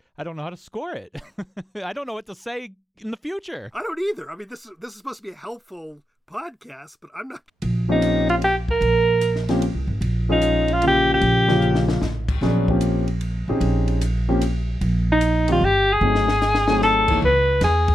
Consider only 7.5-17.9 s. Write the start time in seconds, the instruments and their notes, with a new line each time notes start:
7.62 upright bass A#1, ride
7.89 grand piano F3 A#3 C4 C#4 G4, alto saxophone D#4
8.02 hi-hat pedal, ride
8.29 alto saxophone F4, ride
8.42 alto saxophone G4, ride
8.68 alto saxophone A#4, kick
8.81 upright bass A#1, ride
9.21 hi-hat pedal, ride
9.36 snare
9.49 grand piano F3 A#3 C4 C#4 G4, snare, ride
9.62 ride
9.74 upright bass C2
9.87 upright bass G#1
10.01 upright bass A#1, ride
10.29 grand piano F3 G#3 C#4 F4 G#4, alto saxophone D#4
10.42 hi-hat pedal, ride
10.68 ride
10.73 alto saxophone F4
10.82 grand piano C#3 F3 A#3 C#4 F4, ride
10.88 alto saxophone G4
11.14 alto saxophone G4
11.21 upright bass A#1, ride
11.48 grand piano C#3 F3 A#3 C#4 F4, snare
11.61 hi-hat pedal
11.75 snare
11.89 snare
12.02 upright bass A1, snare
12.29 kick, crash
12.41 upright bass A#1, grand piano F#3 B3 C#4 D4 G#4, snare
12.68 grand piano F3 A#3 C4 C#4 G4, kick
12.81 hi-hat pedal, ride
13.08 ride
13.21 ride
13.48 upright bass A1, grand piano C4 C#4 D#4 G4 G#4
13.60 upright bass A#1, ride
13.88 ride
14.01 hi-hat pedal, ride
14.29 grand piano F3 A#3 C4 C#4 G4
14.42 hi-hat pedal, ride
14.81 upright bass A#1, ride
15.12 alto saxophone D#4
15.21 hi-hat pedal, ride
15.48 grand piano D#3 G3 C4 D#4 G4, ride
15.52 alto saxophone F4
15.61 upright bass G1, alto saxophone G4
15.93 alto saxophone G#4
16.01 upright bass G#1, grand piano F#3 A3 C4 D#4 G#4
16.15 snare
16.28 snare
16.41 snare, hi-hat pedal
16.55 snare
16.68 grand piano F#3 A3 C4 D#4 G#4, snare
16.82 alto saxophone A4, snare
17.08 grand piano E3 A#3 D#4 G#4 C#5, kick, crash
17.22 upright bass C#2, alto saxophone B4
17.61 upright bass E2, alto saxophone G#4, snare, hi-hat pedal, ride
17.88 kick, ride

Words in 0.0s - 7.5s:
I don't know how to score it. I don't know what to say in the future. I don't either. I mean, this is this is supposed to be a helpful podcast, but I'm not